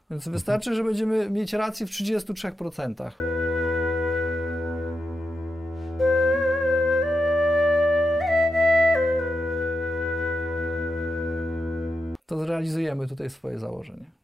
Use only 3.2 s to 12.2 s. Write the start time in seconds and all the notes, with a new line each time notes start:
Already playing: E2 B4
5.99 C5
7.02 D5
8.19 E2 F#5
8.27 E5
8.51 E5
8.95 C5
9.19 B4